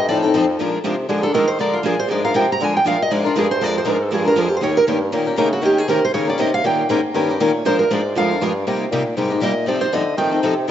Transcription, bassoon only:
0.10 A2
0.34 F2
0.59 A#2
0.84 C3
1.09 D3
1.34 D#3
1.60 D3
1.85 A#2
2.10 G#2
2.35 C3
2.61 D3
2.75 D3
2.86 A#2
3.11 G#2
3.25 G#2
3.37 G2
3.62 F2
3.87 G#2
4.13 G2
4.37 F2
4.62 D#2
4.77 D#2
4.88 G2
5.13 A#2
5.38 C#3
5.63 D#3
5.88 C3
6.13 C#3
6.39 C3
6.64 A#2
6.89 G#2
7.03 G#2
7.14 G2
7.40 A#2
7.65 A#2
7.91 G#2
8.16 F2
8.41 G2
8.67 C3
8.91 A#2
9.17 G#2
9.41 A#2
9.67 C3
9.93 D3
10.17 D#3
10.43 C3

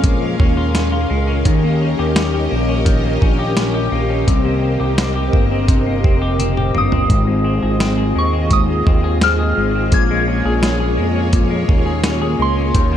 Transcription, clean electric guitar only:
Already playing: G#3 C#4 F4
0.04 A#2
0.21 G#3
0.40 C#4
0.57 F4
0.75 C#4
0.92 F4
1.10 G#3
1.27 C#4
1.45 D#3
1.63 A#3
1.81 C#4
1.99 G4
2.16 C#4
2.34 G4
2.51 A#3
2.69 C#4
2.85 D#3
3.03 A#3
3.21 C#4
3.39 G4
3.57 C#4
3.74 G4
3.92 A#3
4.10 C#4
4.27 C3
4.45 A#3
4.62 C4
4.80 G4
4.98 C4
5.16 G4
5.33 A#3
5.52 C4
5.69 C3
5.86 A#3
6.04 C4
6.22 G4
6.39 C4
6.57 G4
6.75 A#3
6.92 C4
7.09 G#2
7.27 G#3
7.44 C4
7.63 G#4
7.80 C4
7.98 G#4
8.16 G#3
8.33 C4
8.51 G#2
8.69 G#3
8.87 C4
9.04 G#4
9.22 C4
9.39 G#4
9.57 G#3
9.75 C4
9.93 A#2
10.11 G#3
10.28 C#4
10.46 G#4
10.63 C#4
10.80 G#4
10.97 G#3
11.15 C#4
11.33 A#2
11.50 G#3
11.68 C#4
11.86 G#4
12.04 C#4
12.22 G#4
12.39 G#3
12.57 C#4
12.75 D#3
12.92 A#3

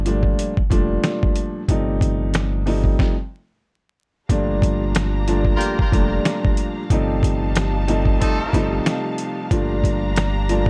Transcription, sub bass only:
Already playing: G1
0.58 F1
0.71 F1
1.69 G1
4.30 G1
5.79 F1
5.93 F1
6.91 G1
8.40 G1
8.54 G1
9.51 G1

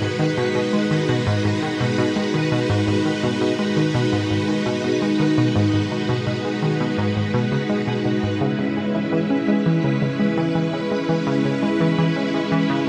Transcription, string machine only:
Already playing: G#3 D#4 F#4 B4
8.41 G#3 C#4 E4 B4

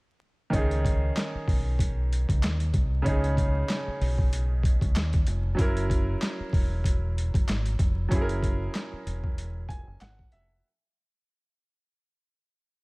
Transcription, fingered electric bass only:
0.53 C#2
1.35 muted fingered electric bass stroke
1.48 B1
2.29 C#2
2.43 D#2
2.74 C2
3.06 C#2
3.87 muted fingered electric bass stroke
4.01 B1
4.81 C#2
4.96 D#2
5.27 F1
5.59 F#1
6.40 muted fingered electric bass stroke
6.53 E1
7.34 F#1
7.48 G#1
7.79 F1
8.11 F#1
8.93 muted fingered electric bass stroke
9.06 E1
9.87 F#1
10.01 G#1
10.32 F1

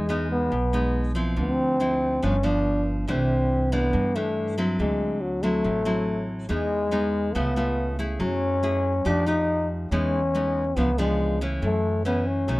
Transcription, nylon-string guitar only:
Already playing: E3
0.09 G#3 B3 D#4
0.52 B2
0.73 G#3 B3 D#4
1.15 F3 C4 E4
1.36 D3
1.80 F3 C4 E4
2.22 G2 F3 B3 D4
2.43 F3 B3 D4
3.08 C3 E3 A3 D4
3.72 E3 A3 D4
3.93 G2
4.16 E3 A3 D4
4.58 F#3 C4 E4
4.80 D3
5.43 F#3 C4 E4
5.64 A2
5.85 F#3 C4 E4
6.49 E3 G#3 B3 D#4
6.91 G#3 B3 D#4
7.35 C#3 A3 B3 F4
7.56 A3 B3 F4
7.99 A3 E4 G#4
8.20 F#3
8.63 A3 E4 G#4
9.05 F3 A3 D#4 G4
9.26 A3 D#4 G4
9.92 E3 G#3 B3 D#4
10.35 G#3 B3 D#4
10.77 C#3 F3 B3 D4
10.98 F3 B3 D4
11.41 E3 A3 C#4
11.63 F#2
12.05 E3 A3 C#4
12.48 B2 D#3 A3 C#4

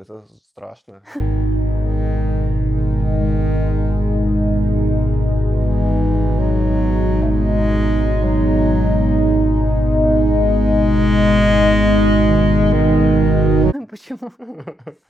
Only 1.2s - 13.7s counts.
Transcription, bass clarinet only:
Already playing: D#3
1.80 D#3
2.74 D#3
5.48 E3
6.39 F#3
7.23 A3
7.31 G#3
8.24 F#3
10.02 G#3
12.73 D#3
13.64 F#3

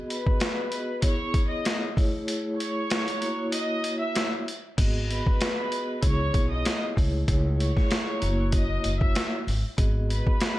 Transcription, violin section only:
0.10 B4 B5
1.03 C#5 C#6
1.51 D#5 D#6
2.59 C#5 C#6
3.54 D#5 D#6
4.00 E5 E6
5.10 B4 B5
6.06 C#5 C#6
6.52 D#5 D#6
7.59 C#5 C#6
8.54 D#5 D#6
9.01 E5 E6
10.10 B4 B5

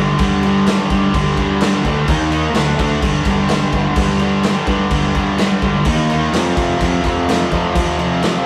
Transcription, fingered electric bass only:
Already playing: G1
0.19 G2
0.90 G2
1.14 G1
1.37 G2
1.84 D2
2.08 D#2
2.54 D2
2.79 D2
3.03 G1
3.26 G1
3.73 G1
3.97 G2
4.67 G2
4.91 G1
5.15 G2
5.62 G1
5.86 D#2
6.33 F2
6.57 F2
6.80 F2
7.04 F2
7.51 F2
7.75 F3

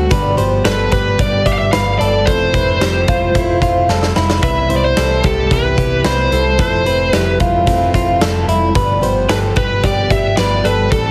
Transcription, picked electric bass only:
0.11 G1
0.38 G1
0.65 G1
0.93 G1
1.19 G1
1.46 G1
1.74 G1
2.00 G1
2.27 F1
2.54 F1
2.81 F1
3.08 F1
3.35 F1
3.62 F1
3.89 F1
4.17 F1
4.43 C2
4.70 C2
4.97 C2
5.24 C2
5.51 C2
5.78 C2
6.04 C2
6.32 C2
6.59 F1
6.86 F1
7.14 F1
7.41 F1
7.67 F1
7.94 F1
8.20 F1
8.47 F1
8.76 G1
9.02 G1
9.29 G1
9.57 G1
9.84 G1
10.10 G1
10.38 G1
10.65 G1
10.92 A1

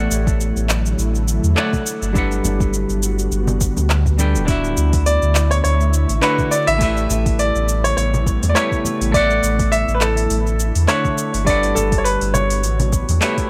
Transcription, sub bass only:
0.11 A1
0.56 A1
0.99 A1
1.44 E2
2.02 G1
2.44 G1
2.90 G1
3.32 G1
3.77 D2
4.35 D1
4.77 D2
5.22 D2
5.65 D2
6.10 A1
6.68 A1
7.10 A1
7.56 A1
7.97 A1
8.43 E2
9.01 A1
9.43 A1
9.88 A1
10.31 A1
10.76 E2
11.34 G1
11.76 G1
12.22 G1
12.64 A1
13.09 E2

